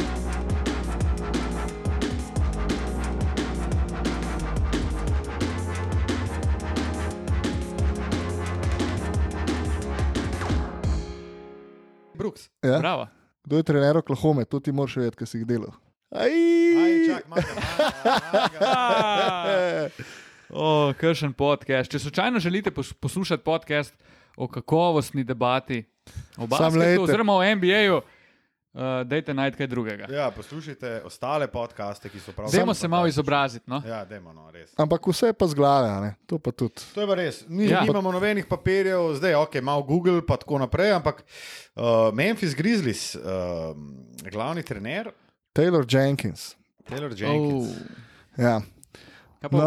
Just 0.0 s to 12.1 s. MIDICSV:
0, 0, Header, 1, 5, 480
1, 0, Start_track
1, 0, Tempo, 338983
1, 1423, Time_signature, 4, 2, 24, 8
1, 17200, End_track
2, 0, Start_track
2, 0, Title_t, "Synth drone"
2, 0, Program_c, 0, 95
2, 0, Note_on_c, 0, 51, 81
2, 0, Note_on_c, 0, 56, 75
2, 0, Note_on_c, 0, 59, 74
2, 0, Note_on_c, 0, 68, 92
2, 3305, Note_off_c, 0, 68, 0
2, 3342, Note_on_c, 0, 70, 91
2, 7127, Note_off_c, 0, 51, 0
2, 7127, Note_off_c, 0, 59, 0
2, 7144, Note_off_c, 0, 70, 0
2, 7182, Note_on_c, 0, 68, 89
2, 7183, Note_on_c, 0, 53, 85
2, 7183, Note_on_c, 0, 61, 75
2, 14806, Note_off_c, 0, 53, 0
2, 14806, Note_off_c, 0, 61, 0
2, 14806, Note_off_c, 0, 68, 0
2, 14807, Note_off_c, 0, 56, 0
2, 17200, End_track
3, 0, Start_track
3, 0, Title_t, "Wobble bass"
3, 0, Program_c, 1, 39
3, 0, Note_on_c, 1, 35, 95
3, 683, Note_off_c, 1, 35, 0
3, 702, Note_on_c, 1, 35, 94
3, 1164, Note_off_c, 1, 35, 0
3, 1183, Note_on_c, 1, 34, 100
3, 2364, Note_off_c, 1, 34, 0
3, 2622, Note_on_c, 1, 35, 96
3, 2843, Note_off_c, 1, 35, 0
3, 3342, Note_on_c, 1, 32, 98
3, 3804, Note_off_c, 1, 32, 0
3, 3823, Note_on_c, 1, 35, 94
3, 4524, Note_off_c, 1, 35, 0
3, 4542, Note_on_c, 1, 35, 93
3, 5004, Note_off_c, 1, 35, 0
3, 5022, Note_on_c, 1, 34, 96
3, 6203, Note_off_c, 1, 34, 0
3, 6223, Note_on_c, 1, 32, 99
3, 6444, Note_off_c, 1, 32, 0
3, 6462, Note_on_c, 1, 32, 99
3, 6924, Note_off_c, 1, 32, 0
3, 6944, Note_on_c, 1, 32, 101
3, 7165, Note_off_c, 1, 32, 0
3, 7183, Note_on_c, 1, 37, 97
3, 7644, Note_off_c, 1, 37, 0
3, 7664, Note_on_c, 1, 41, 96
3, 8364, Note_off_c, 1, 41, 0
3, 8383, Note_on_c, 1, 41, 96
3, 8844, Note_off_c, 1, 41, 0
3, 8863, Note_on_c, 1, 39, 96
3, 10044, Note_off_c, 1, 39, 0
3, 10303, Note_on_c, 1, 41, 94
3, 10524, Note_off_c, 1, 41, 0
3, 11022, Note_on_c, 1, 37, 96
3, 11483, Note_off_c, 1, 37, 0
3, 11503, Note_on_c, 1, 41, 97
3, 12204, Note_off_c, 1, 41, 0
3, 12222, Note_on_c, 1, 41, 97
3, 12684, Note_off_c, 1, 41, 0
3, 12701, Note_on_c, 1, 39, 98
3, 13883, Note_off_c, 1, 39, 0
3, 13903, Note_on_c, 1, 37, 97
3, 14364, Note_off_c, 1, 37, 0
3, 14383, Note_on_c, 1, 37, 98
3, 14604, Note_off_c, 1, 37, 0
3, 14622, Note_on_c, 1, 41, 95
3, 14843, Note_off_c, 1, 41, 0
3, 14862, Note_on_c, 1, 32, 97
3, 14997, Note_off_c, 1, 32, 0
3, 15343, Note_on_c, 1, 32, 96
3, 15566, Note_off_c, 1, 32, 0
3, 17200, End_track
4, 0, Start_track
4, 0, Title_t, "Zap"
4, 0, Program_c, 2, 103
4, 14743, Note_on_c, 2, 60, 65
4, 14863, Note_off_c, 2, 60, 0
4, 17200, End_track
5, 0, Start_track
5, 0, Title_t, "Drums"
5, 103, Note_on_c, 9, 42, 39
5, 222, Note_on_c, 9, 51, 71
5, 223, Note_on_c, 9, 46, 82
5, 245, Note_off_c, 9, 42, 0
5, 364, Note_off_c, 9, 51, 0
5, 365, Note_off_c, 9, 46, 0
5, 462, Note_on_c, 9, 51, 96
5, 463, Note_on_c, 9, 42, 97
5, 582, Note_off_c, 9, 51, 0
5, 582, Note_on_c, 9, 51, 45
5, 604, Note_off_c, 9, 42, 0
5, 702, Note_off_c, 9, 51, 0
5, 702, Note_on_c, 9, 36, 106
5, 702, Note_on_c, 9, 38, 47
5, 702, Note_on_c, 9, 51, 69
5, 703, Note_on_c, 9, 42, 67
5, 844, Note_off_c, 9, 36, 0
5, 844, Note_off_c, 9, 38, 0
5, 844, Note_off_c, 9, 51, 0
5, 845, Note_off_c, 9, 42, 0
5, 943, Note_on_c, 9, 38, 121
5, 943, Note_on_c, 9, 42, 99
5, 943, Note_on_c, 9, 51, 90
5, 1084, Note_off_c, 9, 38, 0
5, 1084, Note_off_c, 9, 42, 0
5, 1084, Note_off_c, 9, 51, 0
5, 1183, Note_on_c, 9, 46, 80
5, 1183, Note_on_c, 9, 51, 71
5, 1303, Note_on_c, 9, 42, 39
5, 1325, Note_off_c, 9, 46, 0
5, 1325, Note_off_c, 9, 51, 0
5, 1422, Note_on_c, 9, 36, 125
5, 1423, Note_off_c, 9, 42, 0
5, 1423, Note_on_c, 9, 42, 102
5, 1423, Note_on_c, 9, 51, 86
5, 1564, Note_off_c, 9, 36, 0
5, 1565, Note_off_c, 9, 42, 0
5, 1565, Note_off_c, 9, 51, 0
5, 1663, Note_on_c, 9, 42, 71
5, 1663, Note_on_c, 9, 51, 70
5, 1805, Note_off_c, 9, 42, 0
5, 1805, Note_off_c, 9, 51, 0
5, 1903, Note_on_c, 9, 38, 127
5, 1903, Note_on_c, 9, 42, 99
5, 1903, Note_on_c, 9, 51, 89
5, 2023, Note_off_c, 9, 42, 0
5, 2023, Note_on_c, 9, 42, 39
5, 2044, Note_off_c, 9, 51, 0
5, 2045, Note_off_c, 9, 38, 0
5, 2143, Note_on_c, 9, 51, 69
5, 2144, Note_on_c, 9, 46, 78
5, 2165, Note_off_c, 9, 42, 0
5, 2264, Note_on_c, 9, 38, 45
5, 2285, Note_off_c, 9, 51, 0
5, 2286, Note_off_c, 9, 46, 0
5, 2383, Note_on_c, 9, 51, 94
5, 2384, Note_on_c, 9, 42, 94
5, 2406, Note_off_c, 9, 38, 0
5, 2525, Note_off_c, 9, 42, 0
5, 2525, Note_off_c, 9, 51, 0
5, 2622, Note_on_c, 9, 36, 108
5, 2623, Note_on_c, 9, 51, 67
5, 2624, Note_on_c, 9, 42, 66
5, 2764, Note_off_c, 9, 36, 0
5, 2765, Note_off_c, 9, 42, 0
5, 2765, Note_off_c, 9, 51, 0
5, 2863, Note_on_c, 9, 38, 124
5, 2863, Note_on_c, 9, 42, 101
5, 2863, Note_on_c, 9, 51, 80
5, 2982, Note_on_c, 9, 36, 67
5, 2983, Note_off_c, 9, 42, 0
5, 2983, Note_off_c, 9, 51, 0
5, 2983, Note_on_c, 9, 42, 40
5, 2983, Note_on_c, 9, 51, 41
5, 3005, Note_off_c, 9, 38, 0
5, 3103, Note_off_c, 9, 51, 0
5, 3103, Note_on_c, 9, 38, 42
5, 3103, Note_on_c, 9, 46, 76
5, 3103, Note_on_c, 9, 51, 63
5, 3124, Note_off_c, 9, 36, 0
5, 3125, Note_off_c, 9, 42, 0
5, 3223, Note_on_c, 9, 42, 39
5, 3244, Note_off_c, 9, 38, 0
5, 3244, Note_off_c, 9, 51, 0
5, 3245, Note_off_c, 9, 46, 0
5, 3342, Note_on_c, 9, 36, 127
5, 3342, Note_on_c, 9, 51, 89
5, 3343, Note_off_c, 9, 42, 0
5, 3343, Note_on_c, 9, 42, 102
5, 3463, Note_on_c, 9, 38, 44
5, 3484, Note_off_c, 9, 36, 0
5, 3484, Note_off_c, 9, 51, 0
5, 3485, Note_off_c, 9, 42, 0
5, 3583, Note_on_c, 9, 42, 71
5, 3583, Note_on_c, 9, 51, 66
5, 3604, Note_off_c, 9, 38, 0
5, 3724, Note_off_c, 9, 51, 0
5, 3725, Note_off_c, 9, 42, 0
5, 3823, Note_on_c, 9, 38, 127
5, 3823, Note_on_c, 9, 42, 96
5, 3823, Note_on_c, 9, 51, 91
5, 3943, Note_off_c, 9, 42, 0
5, 3943, Note_on_c, 9, 42, 39
5, 3964, Note_off_c, 9, 51, 0
5, 3965, Note_off_c, 9, 38, 0
5, 4063, Note_on_c, 9, 46, 78
5, 4063, Note_on_c, 9, 51, 70
5, 4085, Note_off_c, 9, 42, 0
5, 4204, Note_off_c, 9, 46, 0
5, 4204, Note_off_c, 9, 51, 0
5, 4303, Note_on_c, 9, 42, 93
5, 4303, Note_on_c, 9, 51, 93
5, 4423, Note_off_c, 9, 51, 0
5, 4423, Note_on_c, 9, 51, 45
5, 4445, Note_off_c, 9, 42, 0
5, 4542, Note_on_c, 9, 36, 112
5, 4543, Note_off_c, 9, 51, 0
5, 4543, Note_on_c, 9, 38, 45
5, 4543, Note_on_c, 9, 42, 65
5, 4543, Note_on_c, 9, 51, 67
5, 4684, Note_off_c, 9, 36, 0
5, 4685, Note_off_c, 9, 38, 0
5, 4685, Note_off_c, 9, 42, 0
5, 4685, Note_off_c, 9, 51, 0
5, 4783, Note_on_c, 9, 38, 127
5, 4783, Note_on_c, 9, 42, 96
5, 4783, Note_on_c, 9, 51, 90
5, 4925, Note_off_c, 9, 38, 0
5, 4925, Note_off_c, 9, 42, 0
5, 4925, Note_off_c, 9, 51, 0
5, 5023, Note_on_c, 9, 46, 73
5, 5023, Note_on_c, 9, 51, 68
5, 5143, Note_on_c, 9, 42, 38
5, 5165, Note_off_c, 9, 46, 0
5, 5165, Note_off_c, 9, 51, 0
5, 5262, Note_on_c, 9, 36, 123
5, 5263, Note_off_c, 9, 42, 0
5, 5263, Note_on_c, 9, 42, 97
5, 5264, Note_on_c, 9, 51, 86
5, 5404, Note_off_c, 9, 36, 0
5, 5404, Note_off_c, 9, 42, 0
5, 5405, Note_off_c, 9, 51, 0
5, 5502, Note_on_c, 9, 42, 66
5, 5504, Note_on_c, 9, 51, 71
5, 5644, Note_off_c, 9, 42, 0
5, 5645, Note_off_c, 9, 51, 0
5, 5742, Note_on_c, 9, 38, 124
5, 5742, Note_on_c, 9, 42, 93
5, 5743, Note_off_c, 9, 38, 0
5, 5743, Note_on_c, 9, 38, 123
5, 5743, Note_on_c, 9, 51, 90
5, 5863, Note_off_c, 9, 42, 0
5, 5863, Note_on_c, 9, 42, 37
5, 5885, Note_off_c, 9, 38, 0
5, 5885, Note_off_c, 9, 51, 0
5, 5983, Note_on_c, 9, 38, 108
5, 5983, Note_on_c, 9, 46, 76
5, 5983, Note_on_c, 9, 51, 83
5, 6005, Note_off_c, 9, 42, 0
5, 6104, Note_off_c, 9, 38, 0
5, 6104, Note_on_c, 9, 38, 45
5, 6125, Note_off_c, 9, 46, 0
5, 6125, Note_off_c, 9, 51, 0
5, 6223, Note_on_c, 9, 42, 91
5, 6223, Note_on_c, 9, 51, 91
5, 6245, Note_off_c, 9, 38, 0
5, 6365, Note_off_c, 9, 42, 0
5, 6365, Note_off_c, 9, 51, 0
5, 6462, Note_on_c, 9, 36, 108
5, 6464, Note_on_c, 9, 42, 65
5, 6464, Note_on_c, 9, 51, 71
5, 6604, Note_off_c, 9, 36, 0
5, 6605, Note_off_c, 9, 42, 0
5, 6605, Note_off_c, 9, 51, 0
5, 6703, Note_on_c, 9, 38, 118
5, 6703, Note_on_c, 9, 51, 92
5, 6704, Note_off_c, 9, 38, 0
5, 6704, Note_on_c, 9, 38, 127
5, 6704, Note_on_c, 9, 42, 94
5, 6822, Note_on_c, 9, 36, 63
5, 6824, Note_off_c, 9, 42, 0
5, 6824, Note_on_c, 9, 42, 37
5, 6845, Note_off_c, 9, 38, 0
5, 6845, Note_off_c, 9, 51, 0
5, 6944, Note_on_c, 9, 46, 76
5, 6944, Note_on_c, 9, 51, 71
5, 6964, Note_off_c, 9, 36, 0
5, 6966, Note_off_c, 9, 42, 0
5, 7064, Note_on_c, 9, 38, 37
5, 7064, Note_on_c, 9, 42, 38
5, 7085, Note_off_c, 9, 46, 0
5, 7085, Note_off_c, 9, 51, 0
5, 7183, Note_on_c, 9, 36, 116
5, 7184, Note_off_c, 9, 42, 0
5, 7184, Note_on_c, 9, 42, 93
5, 7184, Note_on_c, 9, 51, 86
5, 7206, Note_off_c, 9, 38, 0
5, 7304, Note_on_c, 9, 38, 47
5, 7324, Note_off_c, 9, 36, 0
5, 7325, Note_off_c, 9, 42, 0
5, 7325, Note_off_c, 9, 51, 0
5, 7424, Note_on_c, 9, 42, 64
5, 7424, Note_on_c, 9, 51, 69
5, 7445, Note_off_c, 9, 38, 0
5, 7565, Note_off_c, 9, 51, 0
5, 7566, Note_off_c, 9, 42, 0
5, 7663, Note_on_c, 9, 38, 124
5, 7663, Note_on_c, 9, 51, 92
5, 7664, Note_off_c, 9, 38, 0
5, 7664, Note_on_c, 9, 38, 120
5, 7664, Note_on_c, 9, 42, 93
5, 7784, Note_off_c, 9, 42, 0
5, 7784, Note_on_c, 9, 42, 36
5, 7805, Note_off_c, 9, 51, 0
5, 7806, Note_off_c, 9, 38, 0
5, 7903, Note_on_c, 9, 46, 83
5, 7904, Note_on_c, 9, 51, 71
5, 7925, Note_off_c, 9, 42, 0
5, 8045, Note_off_c, 9, 46, 0
5, 8045, Note_off_c, 9, 51, 0
5, 8143, Note_on_c, 9, 51, 92
5, 8144, Note_on_c, 9, 42, 90
5, 8264, Note_off_c, 9, 51, 0
5, 8264, Note_on_c, 9, 51, 45
5, 8286, Note_off_c, 9, 42, 0
5, 8383, Note_on_c, 9, 36, 106
5, 8384, Note_off_c, 9, 51, 0
5, 8384, Note_on_c, 9, 38, 47
5, 8384, Note_on_c, 9, 42, 62
5, 8384, Note_on_c, 9, 51, 68
5, 8524, Note_off_c, 9, 36, 0
5, 8526, Note_off_c, 9, 38, 0
5, 8526, Note_off_c, 9, 42, 0
5, 8526, Note_off_c, 9, 51, 0
5, 8623, Note_on_c, 9, 38, 117
5, 8623, Note_on_c, 9, 51, 91
5, 8624, Note_off_c, 9, 38, 0
5, 8624, Note_on_c, 9, 38, 124
5, 8624, Note_on_c, 9, 42, 89
5, 8765, Note_off_c, 9, 51, 0
5, 8766, Note_off_c, 9, 38, 0
5, 8766, Note_off_c, 9, 42, 0
5, 8864, Note_on_c, 9, 46, 81
5, 8864, Note_on_c, 9, 51, 70
5, 8984, Note_on_c, 9, 42, 36
5, 9005, Note_off_c, 9, 51, 0
5, 9006, Note_off_c, 9, 46, 0
5, 9102, Note_on_c, 9, 36, 114
5, 9103, Note_on_c, 9, 51, 88
5, 9104, Note_off_c, 9, 42, 0
5, 9104, Note_on_c, 9, 42, 91
5, 9244, Note_off_c, 9, 36, 0
5, 9245, Note_off_c, 9, 42, 0
5, 9245, Note_off_c, 9, 51, 0
5, 9343, Note_on_c, 9, 42, 63
5, 9343, Note_on_c, 9, 51, 67
5, 9485, Note_off_c, 9, 42, 0
5, 9485, Note_off_c, 9, 51, 0
5, 9583, Note_on_c, 9, 38, 119
5, 9583, Note_on_c, 9, 42, 90
5, 9583, Note_on_c, 9, 51, 92
5, 9703, Note_off_c, 9, 42, 0
5, 9703, Note_on_c, 9, 42, 36
5, 9725, Note_off_c, 9, 38, 0
5, 9725, Note_off_c, 9, 51, 0
5, 9823, Note_on_c, 9, 46, 83
5, 9824, Note_on_c, 9, 51, 71
5, 9845, Note_off_c, 9, 42, 0
5, 9943, Note_on_c, 9, 38, 44
5, 9965, Note_off_c, 9, 46, 0
5, 9965, Note_off_c, 9, 51, 0
5, 10063, Note_on_c, 9, 42, 85
5, 10063, Note_on_c, 9, 51, 90
5, 10085, Note_off_c, 9, 38, 0
5, 10204, Note_off_c, 9, 42, 0
5, 10205, Note_off_c, 9, 51, 0
5, 10302, Note_on_c, 9, 36, 103
5, 10303, Note_on_c, 9, 42, 63
5, 10303, Note_on_c, 9, 51, 69
5, 10444, Note_off_c, 9, 36, 0
5, 10444, Note_off_c, 9, 42, 0
5, 10445, Note_off_c, 9, 51, 0
5, 10543, Note_on_c, 9, 38, 120
5, 10543, Note_on_c, 9, 42, 90
5, 10543, Note_on_c, 9, 51, 81
5, 10662, Note_on_c, 9, 36, 59
5, 10663, Note_off_c, 9, 42, 0
5, 10663, Note_off_c, 9, 51, 0
5, 10663, Note_on_c, 9, 42, 37
5, 10663, Note_on_c, 9, 51, 42
5, 10684, Note_off_c, 9, 38, 0
5, 10783, Note_off_c, 9, 51, 0
5, 10783, Note_on_c, 9, 38, 41
5, 10783, Note_on_c, 9, 46, 81
5, 10783, Note_on_c, 9, 51, 62
5, 10804, Note_off_c, 9, 36, 0
5, 10805, Note_off_c, 9, 42, 0
5, 10903, Note_on_c, 9, 42, 36
5, 10924, Note_off_c, 9, 38, 0
5, 10924, Note_off_c, 9, 51, 0
5, 10925, Note_off_c, 9, 46, 0
5, 11022, Note_on_c, 9, 36, 115
5, 11023, Note_off_c, 9, 42, 0
5, 11023, Note_on_c, 9, 42, 96
5, 11023, Note_on_c, 9, 51, 88
5, 11143, Note_on_c, 9, 38, 45
5, 11164, Note_off_c, 9, 36, 0
5, 11164, Note_off_c, 9, 51, 0
5, 11165, Note_off_c, 9, 42, 0
5, 11263, Note_on_c, 9, 42, 67
5, 11263, Note_on_c, 9, 51, 69
5, 11285, Note_off_c, 9, 38, 0
5, 11404, Note_off_c, 9, 42, 0
5, 11404, Note_off_c, 9, 51, 0
5, 11503, Note_on_c, 9, 38, 122
5, 11503, Note_on_c, 9, 42, 93
5, 11503, Note_on_c, 9, 51, 92
5, 11623, Note_off_c, 9, 42, 0
5, 11623, Note_on_c, 9, 42, 38
5, 11644, Note_off_c, 9, 38, 0
5, 11644, Note_off_c, 9, 51, 0
5, 11742, Note_on_c, 9, 51, 70
5, 11743, Note_on_c, 9, 46, 84
5, 11764, Note_off_c, 9, 42, 0
5, 11884, Note_off_c, 9, 51, 0
5, 11885, Note_off_c, 9, 46, 0
5, 11982, Note_on_c, 9, 51, 90
5, 11983, Note_on_c, 9, 42, 90
5, 12103, Note_off_c, 9, 51, 0
5, 12103, Note_on_c, 9, 51, 44
5, 12125, Note_off_c, 9, 42, 0
5, 12222, Note_on_c, 9, 36, 100
5, 12223, Note_off_c, 9, 51, 0
5, 12223, Note_on_c, 9, 38, 106
5, 12223, Note_on_c, 9, 42, 65
5, 12223, Note_on_c, 9, 51, 82
5, 12343, Note_off_c, 9, 38, 0
5, 12343, Note_off_c, 9, 51, 0
5, 12343, Note_on_c, 9, 38, 105
5, 12343, Note_on_c, 9, 51, 82
5, 12364, Note_off_c, 9, 36, 0
5, 12365, Note_off_c, 9, 42, 0
5, 12463, Note_off_c, 9, 38, 0
5, 12463, Note_off_c, 9, 51, 0
5, 12463, Note_on_c, 9, 38, 115
5, 12463, Note_on_c, 9, 42, 91
5, 12463, Note_on_c, 9, 51, 80
5, 12583, Note_off_c, 9, 38, 0
5, 12583, Note_off_c, 9, 51, 0
5, 12583, Note_on_c, 9, 38, 105
5, 12583, Note_on_c, 9, 51, 84
5, 12605, Note_off_c, 9, 42, 0
5, 12703, Note_off_c, 9, 51, 0
5, 12703, Note_on_c, 9, 46, 84
5, 12703, Note_on_c, 9, 51, 69
5, 12724, Note_off_c, 9, 38, 0
5, 12823, Note_on_c, 9, 42, 37
5, 12844, Note_off_c, 9, 46, 0
5, 12845, Note_off_c, 9, 51, 0
5, 12942, Note_on_c, 9, 36, 117
5, 12943, Note_off_c, 9, 42, 0
5, 12943, Note_on_c, 9, 42, 98
5, 12943, Note_on_c, 9, 51, 89
5, 13084, Note_off_c, 9, 36, 0
5, 13084, Note_off_c, 9, 42, 0
5, 13085, Note_off_c, 9, 51, 0
5, 13183, Note_on_c, 9, 42, 69
5, 13183, Note_on_c, 9, 51, 68
5, 13325, Note_off_c, 9, 42, 0
5, 13325, Note_off_c, 9, 51, 0
5, 13423, Note_on_c, 9, 38, 122
5, 13423, Note_on_c, 9, 42, 98
5, 13423, Note_on_c, 9, 51, 90
5, 13544, Note_off_c, 9, 42, 0
5, 13544, Note_on_c, 9, 42, 38
5, 13564, Note_off_c, 9, 51, 0
5, 13565, Note_off_c, 9, 38, 0
5, 13662, Note_on_c, 9, 36, 60
5, 13663, Note_on_c, 9, 46, 87
5, 13663, Note_on_c, 9, 51, 79
5, 13685, Note_off_c, 9, 42, 0
5, 13783, Note_off_c, 9, 51, 0
5, 13783, Note_on_c, 9, 51, 41
5, 13804, Note_off_c, 9, 36, 0
5, 13805, Note_off_c, 9, 46, 0
5, 13903, Note_off_c, 9, 51, 0
5, 13903, Note_on_c, 9, 38, 43
5, 13903, Note_on_c, 9, 42, 91
5, 13903, Note_on_c, 9, 51, 66
5, 14044, Note_off_c, 9, 38, 0
5, 14044, Note_off_c, 9, 51, 0
5, 14045, Note_off_c, 9, 42, 0
5, 14143, Note_on_c, 9, 36, 101
5, 14143, Note_on_c, 9, 38, 104
5, 14143, Note_on_c, 9, 51, 80
5, 14144, Note_on_c, 9, 42, 65
5, 14284, Note_off_c, 9, 36, 0
5, 14285, Note_off_c, 9, 38, 0
5, 14285, Note_off_c, 9, 42, 0
5, 14285, Note_off_c, 9, 51, 0
5, 14383, Note_on_c, 9, 51, 63
5, 14384, Note_on_c, 9, 38, 116
5, 14384, Note_on_c, 9, 42, 95
5, 14503, Note_on_c, 9, 36, 58
5, 14504, Note_off_c, 9, 42, 0
5, 14504, Note_on_c, 9, 42, 39
5, 14525, Note_off_c, 9, 38, 0
5, 14525, Note_off_c, 9, 51, 0
5, 14624, Note_on_c, 9, 38, 104
5, 14624, Note_on_c, 9, 46, 83
5, 14624, Note_on_c, 9, 51, 80
5, 14644, Note_off_c, 9, 36, 0
5, 14645, Note_off_c, 9, 42, 0
5, 14744, Note_off_c, 9, 38, 0
5, 14744, Note_off_c, 9, 51, 0
5, 14744, Note_on_c, 9, 38, 92
5, 14744, Note_on_c, 9, 42, 38
5, 14744, Note_on_c, 9, 51, 70
5, 14765, Note_off_c, 9, 46, 0
5, 14804, Note_off_c, 9, 38, 0
5, 14804, Note_off_c, 9, 51, 0
5, 14804, Note_on_c, 9, 38, 88
5, 14804, Note_on_c, 9, 51, 72
5, 14863, Note_on_c, 9, 36, 113
5, 14864, Note_off_c, 9, 38, 0
5, 14864, Note_on_c, 9, 38, 90
5, 14885, Note_off_c, 9, 42, 0
5, 14946, Note_off_c, 9, 51, 0
5, 15004, Note_off_c, 9, 36, 0
5, 15005, Note_off_c, 9, 38, 0
5, 15343, Note_on_c, 9, 36, 110
5, 15344, Note_on_c, 9, 49, 92
5, 15485, Note_off_c, 9, 36, 0
5, 15486, Note_off_c, 9, 49, 0
5, 17200, End_track
0, 0, End_of_file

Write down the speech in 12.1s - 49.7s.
Brooks. Ja? Bravo. Kdo je trener Oklahome? To ti moraš vedeti, kaj si jih delal. Aj, Aj, čak, maga, maga, maga. O, kršen podcast. Če slučajno želite pos- poslušati podcast o kakovostni debati o basketu, oziroma o NBA-ju, uh, dajte najti kaj drugega. Ja, poslušajte ostale podcaste, ki so prav. Dajmo se malo izobraziti. No? Ja, dajmo, no, res. Ampak vse je pa z glave, a ne? to pa tudi. To je pa res. Mi Ja. nimamo nobenih papirjev, zdaj ok, malo Google, pa tako naprej, ampak uh, Memphis Grizzlies, uh, glavni trener, Taylor Jenkins. Taylor Jenkins. Oh, Ja. kaj pa No.